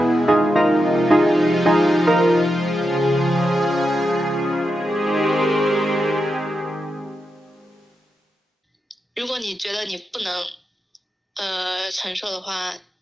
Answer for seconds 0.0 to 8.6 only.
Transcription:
0.00 0.26 B2 medium
0.00 0.26 E3 medium
0.00 4.65 G#3 medium
0.00 0.22 B3 medium
0.00 0.22 E4 medium
0.00 0.26 E4 medium
0.00 0.22 G#4 medium
0.00 0.26 G#4 medium
0.00 downlifter medium
0.28 2.46 C3 medium
0.28 4.65 F3 medium
0.28 0.51 D#4 medium
0.28 2.46 D#4 medium
0.28 0.52 F4 medium
0.28 4.65 F4 medium
0.28 0.52 G#4 medium
0.55 1.02 D#4 medium
0.55 1.02 F4 medium
0.55 1.03 A#4 medium
1.10 1.57 D#4 medium
1.10 1.57 F4 medium
1.10 1.58 G#4 medium
1.66 2.01 D#4 medium
1.66 2.01 F4 medium
1.66 2.01 G#4 loud
2.07 2.42 D#4 medium
2.07 2.42 F4 medium
2.07 2.42 A#4 medium
2.48 4.66 C#3 medium
2.48 4.66 G#4 medium
4.69 7.65 D#3 medium
4.69 7.65 G#3 medium
4.69 7.65 C4 medium
4.69 7.65 G4 medium
4.69 7.65 G#4 medium

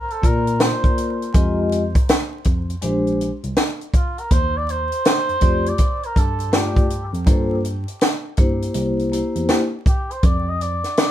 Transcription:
0.00 0.13 A#4 medium
0.10 0.27 A4 medium
0.10 closed hi-hat soft
0.22 0.71 A#2 medium
0.22 1.28 A#3 medium
0.22 1.29 F4 medium
0.22 1.29 A#4 medium
0.22 0.64 A#4 medium
0.22 1.30 D5 medium
0.22 kick medium
0.22 closed hi-hat medium
0.47 closed hi-hat soft
0.60 1.22 C5 medium
0.60 snare loud
0.60 closed hi-hat medium
0.84 kick medium
0.84 closed hi-hat soft
0.98 closed hi-hat medium
1.22 closed hi-hat soft
1.34 1.92 F2 medium
1.34 1.81 G#3 medium
1.34 1.81 F4 medium
1.34 1.81 G4 medium
1.34 1.82 D#5 medium
1.34 kick loud
1.34 closed hi-hat medium
1.72 closed hi-hat medium
1.95 kick loud
1.95 closed hi-hat medium
2.09 snare loud
2.09 closed hi-hat loud
2.44 2.74 F2 medium
2.44 kick medium
2.44 closed hi-hat medium
2.70 closed hi-hat soft
2.82 3.30 A#1 loud
2.82 3.29 G#3 medium
2.82 3.29 D4 medium
2.82 3.29 G4 medium
2.82 3.30 C5 medium
2.82 closed hi-hat medium
3.07 closed hi-hat soft
3.21 closed hi-hat medium
3.44 3.54 C2 medium
3.44 closed hi-hat soft
3.56 snare loud
3.56 closed hi-hat medium
3.81 closed hi-hat soft
3.94 4.21 F4 medium
3.94 kick medium
3.94 closed hi-hat medium
4.18 4.34 A#4 medium
4.18 closed hi-hat soft
4.31 4.89 D#2 medium
4.31 4.59 C5 loud
4.31 kick medium
4.31 closed hi-hat medium
4.57 4.72 D5 medium
4.69 5.70 C5 loud
4.69 closed hi-hat medium
4.92 closed hi-hat medium
5.05 snare loud
5.05 closed hi-hat medium
5.29 5.34 F2 soft
5.29 closed hi-hat soft
5.40 5.71 F2 medium
5.40 5.70 A3 medium
5.40 5.71 F4 medium
5.40 5.71 G4 medium
5.40 5.71 D5 medium
5.40 kick medium
5.40 closed hi-hat medium
5.66 6.07 D5 medium
5.66 closed hi-hat soft
5.78 kick medium
5.78 closed hi-hat medium
6.03 6.20 A#4 medium
6.03 closed hi-hat soft
6.16 7.10 G2 medium
6.16 6.57 A4 medium
6.16 kick medium
6.16 closed hi-hat medium
6.40 closed hi-hat soft
6.52 6.82 A3 medium
6.52 6.82 F4 medium
6.52 6.82 G4 medium
6.52 7.15 G4 medium
6.52 6.83 D5 medium
6.52 snare medium
6.52 closed hi-hat medium
6.76 kick medium
6.76 closed hi-hat soft
6.90 closed hi-hat medium
7.14 7.27 F2 medium
7.14 closed hi-hat soft
7.26 7.85 G2 loud
7.26 7.56 A#3 medium
7.26 7.56 F4 medium
7.26 7.56 A4 medium
7.26 7.57 C5 medium
7.26 kick loud
7.26 closed hi-hat medium
7.65 closed hi-hat medium
7.88 closed hi-hat medium
8.01 snare loud
8.01 closed hi-hat medium
8.37 8.67 G2 medium
8.37 9.11 A#3 medium
8.37 9.12 E4 medium
8.37 9.12 G4 medium
8.37 9.13 C5 medium
8.37 kick medium
8.37 closed hi-hat medium
8.62 closed hi-hat soft
8.74 9.22 C2 loud
8.74 closed hi-hat medium
8.99 closed hi-hat soft
9.12 9.59 A#3 medium
9.12 9.59 E4 medium
9.12 9.59 G4 medium
9.12 9.60 C5 medium
9.12 closed hi-hat medium
9.36 9.46 E2 medium
9.36 closed hi-hat soft
9.49 snare medium
9.49 closed hi-hat medium
9.86 10.13 G4 medium
9.86 kick medium
9.86 closed hi-hat medium
10.11 10.27 C5 medium
10.11 closed hi-hat soft
10.23 10.81 F2 medium
10.23 10.50 D5 medium
10.23 kick loud
10.23 closed hi-hat medium
10.49 10.64 D#5 medium
10.61 11.10 D5 medium
10.61 closed hi-hat medium
10.84 snare soft
10.84 closed hi-hat medium
10.97 snare loud
10.97 closed hi-hat loud

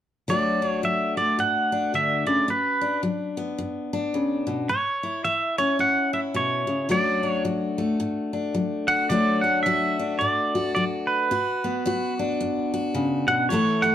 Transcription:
0.28 0.79 D3 medium
0.28 0.83 F#3 medium
0.28 1.16 A3 medium
0.28 0.62 D4 soft
0.28 4.71 F#4 medium
0.28 0.67 D5 medium
0.62 1.71 D4 soft
0.67 0.80 C#5 medium
0.83 1.34 F#3 medium
0.83 1.15 E5 medium
1.17 2.49 A3 soft
1.17 1.40 D5 medium
1.39 1.89 A2 medium
1.39 1.95 F#5 medium
1.72 2.46 D4 soft
1.94 2.26 D3 soft
1.94 2.29 E5 medium
2.27 2.48 C#3 medium
2.27 2.49 D5 medium
2.48 2.99 B2 medium
2.48 3.01 B4 medium
2.81 3.92 D4 soft
3.03 3.54 F#3 medium
3.37 4.67 B3 medium
3.58 4.10 F#2 medium
3.93 4.67 D4 medium
4.14 4.46 C#3 medium
4.47 4.69 B2 medium
4.69 5.20 A2 medium
4.69 5.24 C#5 medium
5.03 6.12 E4 soft
5.25 5.75 E3 medium
5.25 5.58 E5 medium
5.58 6.88 C#4 medium
5.58 5.81 C#5 medium
5.79 6.30 A2 medium
5.79 6.11 F#5 medium
6.13 6.87 E4 soft
6.13 6.20 E5 medium
6.34 6.67 B2 medium
6.34 6.91 C#5 medium
6.67 6.88 C#3 medium
6.89 7.40 D3 medium
6.89 7.44 F#3 medium
6.89 7.77 A3 soft
6.89 7.22 D4 medium
6.89 8.87 F#4 medium
6.89 7.28 D5 medium
7.23 8.32 D4 soft
7.28 7.42 C#5 medium
7.45 7.96 F#3 medium
7.78 9.10 A3 medium
8.00 8.51 A2 medium
8.33 9.07 D4 soft
8.54 9.05 F#3 medium
8.88 9.11 F#4 medium
8.88 9.11 F#5 medium
9.09 9.61 D3 medium
9.09 9.65 F#3 soft
9.09 9.42 A3 medium
9.09 9.99 D4 medium
9.09 9.66 F#4 medium
9.09 9.41 D5 loud
9.41 11.30 A3 soft
9.41 9.62 F#5 medium
9.63 10.16 F#3 medium
9.63 10.54 F#4 medium
9.63 10.15 E5 medium
9.99 11.28 D4 soft
10.19 10.71 A2 medium
10.19 10.74 D5 medium
10.55 11.30 F#4 medium
10.75 11.26 F#3 medium
10.75 10.84 D5 medium
11.07 12.14 B4 medium
11.31 11.81 B2 medium
11.31 11.86 F#4 soft
11.64 13.48 B3 soft
11.86 12.36 F#3 medium
11.86 12.72 F#4 medium
12.19 13.48 D4 medium
12.41 12.91 F#2 medium
12.74 13.50 F#4 medium
12.94 13.27 C#3 medium
13.28 13.50 B2 medium
13.28 13.48 F#5 medium
13.49 13.94 A2 medium
13.49 13.94 E3 medium
13.49 13.83 A3 medium
13.49 13.94 E4 medium
13.49 13.84 C#5 medium
13.53 13.94 A4 medium
13.82 13.94 A3 soft
13.82 13.94 F#5 medium

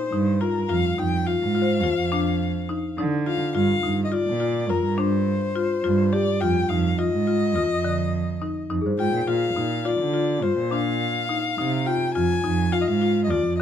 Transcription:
0.00 0.42 C5 medium
0.00 0.60 G5 medium
0.12 0.55 G2 medium
0.12 0.29 D#4 medium
0.40 0.57 F4 medium
0.40 0.70 A#4 medium
0.69 0.91 F2 medium
0.69 0.86 F4 medium
0.69 1.00 F5 loud
0.98 1.30 F2 medium
0.98 1.14 D#4 medium
0.98 1.28 G5 medium
1.26 1.43 F4 medium
1.26 2.98 F5 medium
1.40 1.85 G#2 medium
1.55 1.71 F4 medium
1.62 3.80 C5 medium
1.83 1.94 D#2 medium
1.83 2.00 F4 medium
1.98 2.73 F2 medium
2.12 2.45 D4 medium
2.69 2.86 D#4 medium
2.98 3.41 D3 medium
2.98 3.14 D#4 medium
3.26 3.43 F4 medium
3.26 3.54 F5 medium
3.55 3.77 G2 medium
3.55 3.71 F4 medium
3.55 4.02 F5 medium
3.83 4.16 G2 medium
3.83 4.00 D#4 medium
4.05 4.14 D#5 medium
4.12 4.28 F4 medium
4.12 4.71 D5 medium
4.27 4.72 A#2 medium
4.40 4.57 F4 medium
4.69 4.81 F2 medium
4.69 4.86 F4 medium
4.69 5.00 A#4 medium
4.69 6.66 A#4 medium
4.84 5.59 G2 medium
4.98 5.31 D4 medium
4.98 6.14 C5 medium
5.56 5.72 F4 medium
5.84 6.27 G2 medium
5.84 6.00 F4 medium
6.12 6.29 G4 medium
6.12 6.42 D5 loud
6.40 6.63 F2 medium
6.40 6.58 F4 medium
6.40 6.70 G5 loud
6.69 7.02 F2 medium
6.69 6.86 D#4 medium
6.69 6.99 F5 medium
6.98 7.15 F4 medium
6.98 8.70 D#5 medium
7.13 7.58 G#2 medium
7.27 7.44 F4 medium
7.55 7.67 D#2 medium
7.55 7.72 F4 medium
7.71 8.46 F2 medium
7.84 8.17 D3 medium
8.42 8.58 D#4 medium
8.70 8.83 F2 medium
8.70 8.87 D#4 medium
8.81 8.98 G2 medium
8.81 9.53 G#4 medium
8.86 9.56 C5 soft
8.98 9.12 G#2 medium
8.98 9.15 F4 medium
8.98 9.21 G5 medium
9.14 9.27 A#2 medium
9.21 9.29 G5 medium
9.27 9.50 A#2 medium
9.27 9.44 F4 medium
9.27 9.87 F5 medium
9.56 9.89 A#2 medium
9.56 9.73 D#4 medium
9.85 10.02 F4 medium
9.85 10.44 D5 medium
10.00 10.45 D3 medium
10.14 10.30 F4 medium
10.42 10.54 G2 medium
10.42 10.59 F4 medium
10.42 10.73 C5 medium
10.58 11.33 A#2 medium
10.71 11.04 D4 medium
10.71 11.88 F5 loud
11.29 11.46 D#4 medium
11.58 12.01 C3 medium
11.58 11.75 D#4 medium
11.86 12.03 F4 medium
11.86 12.14 G5 loud
12.14 12.37 F2 medium
12.14 12.32 F4 medium
12.14 12.74 G#5 loud
12.44 12.77 F2 medium
12.44 12.60 D#4 medium
12.72 12.89 F4 medium
12.72 12.83 F5 medium
12.81 12.89 D#5 medium
12.87 13.32 G#2 medium
12.87 13.23 F5 medium
13.02 13.18 F4 medium
13.24 13.31 D#5 medium
13.30 13.42 D#2 medium
13.30 13.47 F4 medium
13.30 13.57 D5 medium
13.46 13.62 F2 medium
13.58 13.62 D#5 loud

